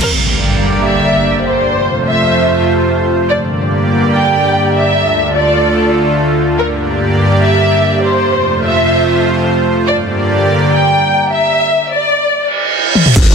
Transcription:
Already playing: ambient pad G4 E5 C6
0.01 supersaw synth G2 D3 A#3 G4 D5, violin section A#4, crash, impact
0.08 ambient pad A#5
0.15 ambient pad D5
0.83 violin section E5
1.45 violin section C5
1.65 supersaw synth F2 C3 A3 F4 C5, ambient pad F4
1.82 ambient pad C5
1.98 ambient pad A5
2.06 violin section E5
3.29 supersaw synth G2 D3 A#3 G4 D5, ambient pad G4, violin section D5
3.36 ambient pad D5
3.65 ambient pad A#5
4.12 violin section G5
4.74 violin section E5
4.94 supersaw synth D2 D3 A3 F4 A4, ambient pad F4
5.01 ambient pad A5
5.35 violin section D5
6.58 supersaw synth G2 A#3 G4 D5, ambient pad G4, violin section A#4
6.98 ambient pad A#5
7.41 violin section E5
8.02 violin section C5
8.23 supersaw synth F2 C3 A3 F4 C5, ambient pad F4
8.55 ambient pad C5
8.64 violin section E5
8.77 ambient pad A5
9.87 supersaw synth G2 D3 A#3 G4 D5, ambient pad G4, violin section D5
9.91 ambient pad D5
10.34 ambient pad A#5
10.69 violin section G5
11.31 violin section E5
11.93 violin section D5
12.34 reverse cymbal
12.95 high tom
13.06 mid tom
13.16 wobble bass G1, supersaw synth A#3, ambient pad G4, kick, closed hi-hat, crash, impact

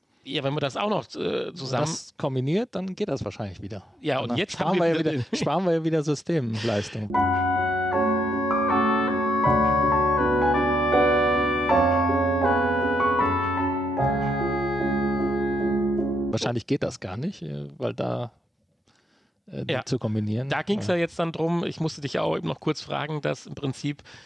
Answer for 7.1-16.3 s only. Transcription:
7.14 grand piano F#2 F#5 B5, oboe F#5
7.56 grand piano C#4 F#4
7.92 grand piano A3 C#4 F#4 C#5 F#5 A5, oboe C#5
8.32 grand piano C#4 F#4
8.51 grand piano D6
8.69 grand piano A3 C#4 F#4 F#5 A5 C#6, oboe A4
9.08 grand piano C#4 F#4, oboe C#5
9.44 grand piano D2 D5 F#5 B5
9.83 grand piano D4 F#4
9.92 grand piano A5
10.18 grand piano B3 D4 F#4, oboe B4
10.42 grand piano G#5
10.54 grand piano D4 F#4, oboe D5
10.92 grand piano B3 D4 F#4 B4 D5 F#5
11.35 grand piano D4 F#4
11.69 grand piano F2 C#5 F5 A5, oboe C#5
12.08 grand piano C#4 G#4
12.41 grand piano B3 C#4 G#4 C#5 F5 G#5, oboe B4
12.82 grand piano C#4 G#4
13.00 grand piano C#6
13.19 grand piano F#2 B5, oboe A4
13.57 grand piano C#4 F#4 A5
13.97 grand piano C#2 C#5 F5 G#5, oboe G#4
14.40 grand piano C#4 F4
14.80 grand piano G#3 C#4 F4
15.19 grand piano C#4 F4
15.60 grand piano G#3 C#4 F4
15.98 grand piano C#4 F4

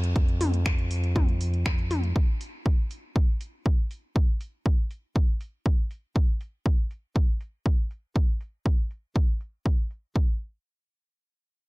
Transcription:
Already playing: analog synth bass F2
0.04 closed hi-hat
0.16 kick, closed hi-hat
0.29 closed hi-hat
0.41 open hi-hat, mid tom
0.54 closed hi-hat
0.66 finger snap, kick, closed hi-hat
0.79 closed hi-hat
0.91 open hi-hat
1.04 closed hi-hat
1.16 kick, closed hi-hat, mid tom
1.29 closed hi-hat
1.41 open hi-hat
1.54 closed hi-hat
1.66 finger snap, kick, closed hi-hat
1.79 closed hi-hat
1.91 open hi-hat, mid tom
2.04 closed hi-hat
2.16 kick
2.41 open hi-hat
2.66 kick
2.91 open hi-hat
3.16 kick
3.41 open hi-hat
3.66 kick
3.91 open hi-hat
4.16 kick
4.41 open hi-hat
4.66 kick
4.91 open hi-hat
5.16 kick
5.41 open hi-hat
5.66 kick
5.91 open hi-hat
6.16 kick
6.41 open hi-hat
6.66 kick
6.91 open hi-hat
7.16 kick
7.41 open hi-hat
7.66 kick
7.91 open hi-hat
8.16 kick
8.41 open hi-hat
8.66 kick
8.91 open hi-hat
9.16 kick
9.41 open hi-hat
9.66 kick
9.91 open hi-hat
10.16 kick

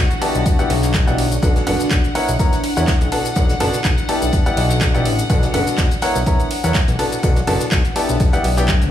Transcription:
Already playing: ambient pad D4, string section F#4 F#5
0.11 closed hi-hat, shaker
0.21 grand piano B3 E4 G4 D5 A5, closed hi-hat, open hi-hat, ride
0.35 analog synth bass B1, closed hi-hat, shaker
0.46 kick, closed hi-hat, shaker
0.59 grand piano B3 E4 G4 D5 F#5, closed hi-hat, shaker
0.70 analog synth bass B1, closed hi-hat, open hi-hat, ride
0.83 clap, closed hi-hat, shaker
0.94 kick, snare, clap, closed hi-hat, shaker
1.07 analog synth bass B1, grand piano B3 E4 G4 D5 F#5, closed hi-hat, shaker
1.18 closed hi-hat, open hi-hat, ride
1.32 closed hi-hat, shaker
1.42 analog synth bass B1, grand piano B2 D4 A4 B4 F#5, string section F#5, kick, closed hi-hat, shaker
1.56 snare, closed hi-hat, shaker
1.67 analog synth bass F#1, grand piano B2 D4 A4 B4 F#5, closed hi-hat, open hi-hat, ride
1.80 closed hi-hat, shaker
1.91 analog synth bass B1, kick, snare, clap, closed hi-hat, shaker
2.04 closed hi-hat, shaker
2.15 grand piano B3 E4 A#4 C#5 F#5, ambient pad E4, closed hi-hat, open hi-hat, ride
2.28 analog synth bass B1, closed hi-hat, shaker
2.39 grand piano B3 E4 A#4 C#5 A#5, kick, closed hi-hat, shaker
2.53 snare, closed hi-hat, shaker
2.64 closed hi-hat, open hi-hat, ride
2.76 analog synth bass E2, grand piano B3 E4 A#4 C#5 F#5, snare, closed hi-hat, shaker
2.88 kick, snare, clap, closed hi-hat, shaker
3.01 analog synth bass B1, closed hi-hat, shaker
3.12 grand piano B2 D4 A4 B4 A5, ambient pad D4, closed hi-hat, open hi-hat, ride
3.25 closed hi-hat, shaker
3.35 analog synth bass B1, grand piano B2 D4 A4 B4 F#5, ambient pad B4, kick, closed hi-hat, shaker
3.49 snare, closed hi-hat, shaker
3.60 analog synth bass F#1, grand piano B2 D4 A4 B4 A5, closed hi-hat, open hi-hat, ride
3.74 closed hi-hat, shaker
3.84 analog synth bass B1, kick, snare, clap, closed hi-hat, shaker
3.98 closed hi-hat, shaker
4.09 grand piano B3 E4 G4 D5 A5, closed hi-hat, open hi-hat, ride
4.22 analog synth bass B1, closed hi-hat, shaker
4.32 kick, closed hi-hat, shaker
4.46 grand piano B3 E4 G4 D5 F#5, closed hi-hat, shaker
4.57 analog synth bass B1, closed hi-hat, open hi-hat, ride
4.70 clap, closed hi-hat, shaker
4.81 kick, snare, clap, closed hi-hat, shaker
4.94 grand piano B3 E4 G4 D5 F#5, closed hi-hat, shaker
5.05 analog synth bass A1, closed hi-hat, open hi-hat, ride
5.19 closed hi-hat, shaker
5.30 analog synth bass B1, grand piano B2 D4 A4 B4 F#5, kick, closed hi-hat, shaker
5.43 snare, closed hi-hat, shaker
5.54 analog synth bass F#1, grand piano B2 D4 A4 B4 F#5, closed hi-hat, open hi-hat, ride
5.67 closed hi-hat, shaker
5.78 analog synth bass B1, kick, snare, clap, closed hi-hat, shaker
5.91 closed hi-hat, shaker
6.01 grand piano B3 E4 A#4 C#5 F#5, ambient pad E4, snare, closed hi-hat, open hi-hat, ride
6.15 analog synth bass B1, closed hi-hat, shaker
6.26 grand piano B3 E4 A#4 C#5 A#5, kick, closed hi-hat, shaker
6.40 closed hi-hat, shaker
6.50 closed hi-hat, open hi-hat, ride
6.64 analog synth bass E2, grand piano B3 E4 A#4 C#5 F#5, snare, closed hi-hat, shaker
6.74 kick, snare, clap, closed hi-hat, shaker
6.88 analog synth bass B1, closed hi-hat, shaker
6.99 grand piano B2 D4 A4 B4 A5, ambient pad D4, closed hi-hat, open hi-hat, ride
7.12 closed hi-hat, shaker
7.23 analog synth bass B1, grand piano B2 D4 A4 B4 F#5, ambient pad B4, kick, closed hi-hat, shaker
7.36 snare, closed hi-hat, shaker
7.47 analog synth bass F#1, grand piano B2 D4 A4 B4 A5, closed hi-hat, open hi-hat, ride
7.61 closed hi-hat, shaker
7.72 analog synth bass B1, kick, snare, clap, closed hi-hat, shaker
7.85 closed hi-hat, shaker
7.96 grand piano B3 E4 G4 D5 A5, closed hi-hat, open hi-hat, ride
8.09 analog synth bass B1, closed hi-hat, shaker
8.20 analog synth bass B1, kick, closed hi-hat, shaker
8.32 grand piano B3 E4 G4 D5 F#5, snare, closed hi-hat, shaker
8.44 analog synth bass B1, closed hi-hat, open hi-hat, ride
8.57 grand piano B3 E4 G4 D5 G5, clap, closed hi-hat, shaker
8.68 kick, snare, clap, closed hi-hat, shaker
8.82 analog synth bass D2, closed hi-hat, shaker

